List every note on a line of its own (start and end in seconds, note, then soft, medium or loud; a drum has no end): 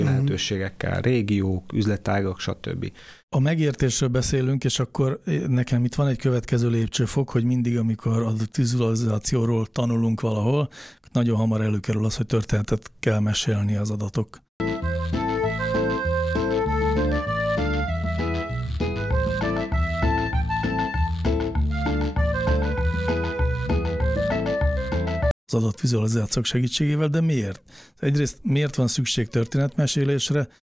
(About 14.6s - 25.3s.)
14.60 14.70 A1 medium
14.60 14.73 C4 medium
14.60 14.73 E4 medium
14.60 14.73 A4 medium
14.60 14.79 E5 medium
14.67 short guiro medium
14.82 15.13 E2 medium
14.82 14.96 C5 medium
14.82 long guiro medium
14.98 15.05 C5 medium
15.13 15.37 A1 medium
15.13 15.34 C4 medium
15.13 15.34 E4 medium
15.13 15.35 A4 medium
15.13 15.45 A4 medium
15.13 high conga medium
15.13 short guiro medium
15.28 short guiro medium
15.43 15.93 A1 medium
15.43 15.58 E5 loud
15.43 long guiro medium
15.59 16.53 C5 loud
15.74 15.95 C4 medium
15.74 15.96 E4 medium
15.74 15.96 A4 medium
15.74 high conga medium
15.74 short guiro medium
15.90 short guiro medium
16.05 16.35 E2 medium
16.05 long guiro medium
16.35 16.60 A1 medium
16.35 16.56 C4 medium
16.35 16.57 E4 medium
16.35 16.57 A4 medium
16.35 high conga medium
16.35 short guiro medium
16.50 16.64 A4 medium
16.50 short guiro medium
16.66 17.15 D2 medium
16.66 16.97 A4 loud
16.66 long guiro medium
16.81 high conga medium
16.96 17.18 D4 medium
16.96 17.18 F4 medium
16.96 17.18 A4 medium
16.96 17.11 C5 medium
16.96 high conga medium
16.96 short guiro medium
17.11 17.25 D5 loud
17.11 short guiro medium
17.26 17.57 A1 medium
17.26 17.55 D5 loud
17.26 long guiro medium
17.57 17.82 D2 medium
17.57 17.79 D4 medium
17.57 17.79 F4 medium
17.57 17.79 A4 medium
17.57 17.89 F5 loud
17.57 high conga medium
17.57 short guiro medium
17.73 short guiro medium
17.88 18.37 E2 loud
17.88 18.02 E5 loud
17.88 long guiro medium
18.03 18.61 E5 medium
18.03 high conga medium
18.18 18.40 B3 medium
18.18 18.40 E4 medium
18.18 18.40 G#4 medium
18.18 high conga medium
18.18 short guiro medium
18.34 short guiro medium
18.49 18.64 B1 medium
18.49 long guiro medium
18.65 18.79 D1 medium
18.80 18.94 E1 medium
18.80 19.01 B3 medium
18.80 19.02 E4 medium
18.80 19.02 G#4 medium
18.80 high conga medium
18.80 short guiro medium
18.95 19.09 G#1 medium
18.95 19.10 B4 medium
18.95 short guiro medium
19.11 19.60 A1 medium
19.11 19.40 C5 medium
19.11 bombo low medium
19.11 bombo rim medium
19.11 long guiro medium
19.26 high conga medium
19.41 19.63 C4 medium
19.41 19.63 E4 medium
19.41 19.63 A4 medium
19.41 19.57 D5 medium
19.41 bombo rim medium
19.41 high conga medium
19.41 short guiro medium
19.56 19.64 E5 medium
19.56 bombo rim medium
19.56 short guiro medium
19.72 20.04 E2 medium
19.72 20.04 E5 loud
19.72 bombo low medium
19.72 bombo rim medium
19.72 long guiro medium
20.02 20.27 A1 medium
20.02 20.24 C4 medium
20.02 20.24 E4 medium
20.02 20.24 A4 medium
20.02 20.31 A5 loud
20.02 bombo low medium
20.02 bombo rim medium
20.02 high conga medium
20.02 short guiro medium
20.18 bombo rim medium
20.18 short guiro medium
20.33 20.82 A1 loud
20.33 20.40 G5 loud
20.33 bombo low medium
20.33 bombo rim medium
20.33 long guiro medium
20.49 21.06 A5 medium
20.63 20.85 C4 medium
20.63 20.85 E4 medium
20.63 20.85 A4 medium
20.63 bombo rim medium
20.63 high conga medium
20.63 short guiro medium
20.78 bombo rim medium
20.78 short guiro medium
20.94 21.25 E2 medium
20.94 bombo low medium
20.94 bombo rim medium
20.94 long guiro medium
21.25 21.49 A1 medium
21.25 21.46 C4 medium
21.25 21.47 E4 medium
21.25 21.47 A4 loud
21.25 bombo low medium
21.25 bombo rim medium
21.25 high conga medium
21.25 short guiro medium
21.40 bombo rim medium
21.40 short guiro medium
21.55 22.04 D2 loud
21.55 bombo low medium
21.55 bombo rim medium
21.55 long guiro medium
21.71 21.99 F5 medium
21.85 22.07 D4 medium
21.85 22.07 F4 medium
21.85 22.08 A4 medium
21.85 bombo rim medium
21.85 high conga medium
21.85 short guiro medium
22.01 bombo rim medium
22.01 short guiro medium
22.16 22.47 A1 medium
22.16 22.31 D5 medium
22.16 bombo low medium
22.16 bombo rim medium
22.16 long guiro medium
22.33 22.61 C5 loud
22.47 22.72 D2 medium
22.47 22.68 D4 medium
22.47 22.68 F4 medium
22.47 22.69 A4 medium
22.47 bombo low medium
22.47 bombo rim medium
22.47 high conga medium
22.47 short guiro medium
22.62 23.66 B4 medium
22.62 bombo rim medium
22.62 short guiro medium
22.77 23.27 E2 loud
22.77 bombo low medium
22.77 bombo rim medium
22.77 long guiro medium
22.94 high conga medium
23.08 23.30 B3 medium
23.08 23.30 E4 medium
23.08 23.30 G#4 medium
23.08 bombo rim medium
23.08 high conga medium
23.08 short guiro medium
23.24 bombo rim medium
23.24 short guiro medium
23.39 23.70 B1 medium
23.39 bombo low medium
23.39 bombo rim medium
23.39 long guiro medium
23.69 23.94 E2 medium
23.69 23.91 B3 medium
23.69 23.91 E4 medium
23.69 23.91 G#4 medium
23.69 23.84 G#4 medium
23.69 bombo low medium
23.69 bombo rim medium
23.69 high conga medium
23.69 short guiro medium
23.85 24.02 B4 medium
23.85 bombo rim medium
23.85 short guiro medium
24.00 24.49 A1 medium
24.00 24.15 C5 loud
24.00 bombo low medium
24.00 bombo rim medium
24.00 long guiro medium
24.16 24.30 D5 medium
24.16 high conga medium
24.30 24.52 C4 medium
24.30 24.52 E4 medium
24.30 24.53 A4 medium
24.30 24.38 E5 medium
24.30 bombo rim medium
24.30 high conga medium
24.30 short guiro medium
24.46 24.75 D5 medium
24.46 bombo rim medium
24.46 short guiro medium
24.61 24.86 C2 medium
24.61 bombo low medium
24.61 bombo rim medium
24.61 long guiro medium
24.77 25.05 C5 medium
24.92 25.17 E2 medium
24.92 25.13 C4 medium
24.92 25.13 E4 medium
24.92 25.14 A4 medium
24.92 bombo rim medium
24.92 high conga medium
24.92 short guiro medium
25.07 25.21 E5 medium
25.07 bombo rim medium
25.07 short guiro medium
25.22 25.31 E1 medium
25.22 25.31 D5 loud
25.22 bombo low medium
25.22 bombo rim medium
25.22 long guiro medium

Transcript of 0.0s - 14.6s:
lehetőségekkel, régiók, üzletágak, stb. A megértésről beszélünk, és akkor nekem itt van egy következő lépcsőfok, hogy mindig, amikor a vizualizációról tanulunk valahol, nagyon hamar előkerül az, hogy történetet kell mesélni az adatok